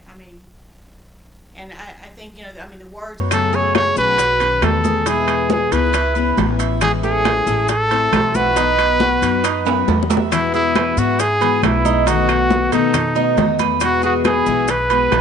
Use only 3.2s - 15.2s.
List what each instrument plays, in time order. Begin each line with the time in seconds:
Already playing: upright bass F#2, steel-string acoustic guitar F#3 B3 D#4 F#4, cuban tres C#5
3.31 steel-string acoustic guitar C#3 F#3 A3 C#4 G#4, trumpet A4, high bongo, high conga, high timbale, claves, maracas
3.53 cuban tres G#4, trumpet C#5, high bongo, high conga, maracas
3.75 trumpet C#5, high bongo, high conga, high timbale, low timbale, claves, maracas
3.96 upright bass B1, steel-string acoustic guitar F#3 A3 C#4 G#4, cuban tres F#4, trumpet B4, high bongo, high conga, maracas
4.18 muted steel-string acoustic guitar stroke, high bongo, high conga, high timbale, maracas
4.40 steel-string acoustic guitar D#3 C#4 F#4, cuban tres B4, high conga, high timbale, maracas
4.62 upright bass E2, steel-string acoustic guitar B2 D#3 C#4 F#4, trumpet A4, high bongo, low bongo, high conga, high timbale, low timbale, claves, maracas
4.84 cuban tres G#4, high bongo, high conga, maracas
5.06 steel-string acoustic guitar B2 G#3 B3 E4, cuban tres E4, trumpet G#4, high bongo, high conga, high timbale, maracas
5.28 high bongo, high conga, high timbale, claves, maracas
5.50 cuban tres G#4, trumpet G#4, high bongo, high conga, low timbale, maracas
5.72 upright bass C#2, steel-string acoustic guitar D#3 G#3 B3 E4, trumpet B4, high bongo, high timbale, maracas
5.93 cuban tres E4, muted steel-string acoustic guitar stroke, high bongo, high conga, high timbale, claves, maracas
6.15 steel-string acoustic guitar E3 B3 C#4 E4, cuban tres B4, high conga, maracas
6.37 upright bass A1, steel-string acoustic guitar E3 B3 C#4 E4, high bongo, low bongo, high conga, high timbale, low timbale, maracas
6.59 cuban tres E5, high bongo, high timbale, maracas
6.81 steel-string acoustic guitar E3 G#3 C#4 E4, trumpet G#4, high bongo, high conga, high timbale, claves, maracas
7.03 cuban tres A3, trumpet G#4, high bongo, high conga, maracas
7.25 high bongo, high conga, high timbale, low timbale, claves, maracas
7.46 upright bass A1, steel-string acoustic guitar G#3 C#4 E4, cuban tres A4, high bongo, high conga, maracas
7.68 trumpet A4, muted steel-string acoustic guitar stroke, high bongo, high conga, high timbale, maracas
7.91 steel-string acoustic guitar A3 C4 E4, cuban tres C5, high conga, high timbale, maracas
8.12 upright bass B1, steel-string acoustic guitar E3 A3 E4, high bongo, low bongo, high conga, high timbale, low timbale, claves, maracas
8.35 cuban tres F#4, trumpet B4, high bongo, high conga, maracas
8.56 steel-string acoustic guitar B2 F#3 B3 D#4 F#4, cuban tres D#4, high bongo, high conga, high timbale, maracas
8.79 high bongo, high conga, high timbale, claves, maracas
9.00 cuban tres F#4, high bongo, high conga, low timbale, maracas
9.22 upright bass F#2, steel-string acoustic guitar F#3 B3 D#4 F#4, high bongo, high timbale, maracas
9.44 cuban tres D#4, muted steel-string acoustic guitar stroke, high bongo, high conga, high timbale, claves, maracas
9.65 steel-string acoustic guitar F#3 B3 D#4 F#4, cuban tres B4, high conga, high timbale, maracas
9.88 upright bass E2, steel-string acoustic guitar F#3 B3 D#4 F#4, high bongo, high conga, low timbale, maracas
10.03 low bongo
10.10 cuban tres E5, high conga, low timbale, maracas
10.17 low bongo
10.31 steel-string acoustic guitar B2 E3 G#3 B3 F#4, trumpet E4, high bongo, high conga, high timbale, claves, maracas
10.54 trumpet E4, cuban tres G#4, high bongo, high conga, maracas
10.75 cuban tres B4, high bongo, high conga, high timbale, low timbale, claves, maracas
10.97 upright bass G#2, steel-string acoustic guitar E3 G#3 B3 F#4, trumpet F#4, cuban tres E5, high bongo, high conga, maracas
11.19 trumpet G#4, muted steel-string acoustic guitar stroke, high bongo, high conga, high timbale, maracas
11.41 steel-string acoustic guitar E3 G#3 B3 F#4, cuban tres B4, high conga, high timbale, maracas
11.62 upright bass B1, steel-string acoustic guitar E3 G#3 B3 F#4, trumpet E4, high bongo, low bongo, high conga, high timbale, low timbale, claves, maracas
11.85 cuban tres D#4, high bongo, high conga, maracas
12.06 steel-string acoustic guitar B2 D#3 A3 B3 F#4, cuban tres D#4, trumpet F#4, high bongo, high conga, high timbale, maracas
12.29 cuban tres F#4, high bongo, high conga, high timbale, claves, maracas
12.50 high bongo, high conga, low timbale, maracas
12.72 upright bass B2, steel-string acoustic guitar D#3 A3 B3 F#4, trumpet D#4, cuban tres A4, high bongo, high timbale, maracas
12.93 muted steel-string acoustic guitar stroke, high bongo, high conga, low conga, high timbale, claves, maracas
13.15 steel-string acoustic guitar D#3 A3 B3 F#4, cuban tres D#4, high conga, maracas
13.37 upright bass E2, steel-string acoustic guitar D#3 A3 B3 F#4, high bongo, low bongo, high conga, high timbale, low timbale, maracas
13.59 cuban tres B4, high bongo, high conga, high timbale, maracas
13.80 steel-string acoustic guitar B2 E3 G#3 B3 F#4, trumpet F#4, high bongo, high conga, high timbale, claves, maracas
14.02 trumpet F#4, cuban tres G#4, high bongo, high conga, maracas
14.24 trumpet G#4, cuban tres B4, high bongo, high conga, high timbale, low timbale, claves, maracas
14.46 upright bass B1, steel-string acoustic guitar E3 G#3 B3 F#4, cuban tres E5, high bongo, high conga, maracas
14.68 trumpet B4, muted steel-string acoustic guitar stroke, high bongo, high conga, high timbale, maracas
14.90 steel-string acoustic guitar E3 G#3 B3 F#4, cuban tres B4, high conga, high timbale, maracas
15.12 upright bass B1, steel-string acoustic guitar E3 G#3 F#4, high bongo, low bongo, high conga, high timbale, low timbale, claves, maracas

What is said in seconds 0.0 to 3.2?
I mean, and I, I think, you know, I mean, the word